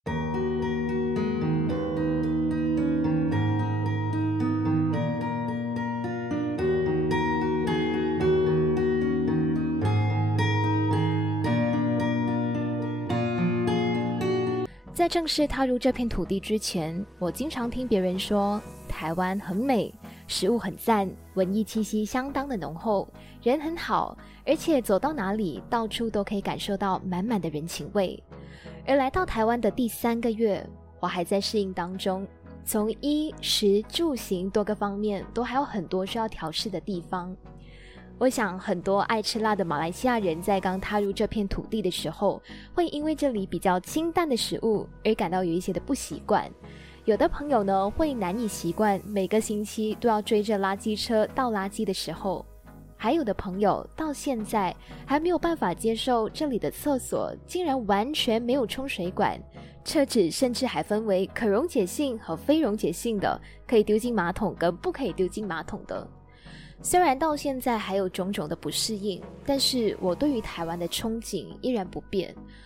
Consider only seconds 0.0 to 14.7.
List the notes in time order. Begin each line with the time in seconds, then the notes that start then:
0.06 D#2 A#4
0.34 F#4
0.62 A#4
0.89 F#4
1.16 G#3
1.41 D#3
1.69 D#2 B4
1.97 D#4
2.23 B4
2.51 D#4
2.77 C#4
3.04 D#3
3.31 G#2 A#4
3.59 D#4
3.86 A#4
4.13 D#4
4.40 B3
4.65 D#3
4.93 A#2 A#4
5.21 A#4
5.48 A#4
5.76 A#4
6.04 F4
6.31 D4
6.58 D#2 F#4
6.86 D#3
7.11 A#4
7.41 F#4
7.67 D#3 G#4
7.94 F#4
8.20 D#2 F#4
8.46 D#3
8.77 F#4
9.01 C#4
9.28 D#3
9.56 D#4
9.81 G#2 G#4
10.10 D#3
10.38 A#4
10.64 D#4
10.91 D#3 G#4
11.44 A#2 D4 F4 A#4
11.73 D4
12.00 A#4
12.28 F4
12.55 D4
12.82 A#4
13.09 A#2 F4
13.38 F3
13.67 G#4
13.95 D4
14.21 F#4
14.47 D4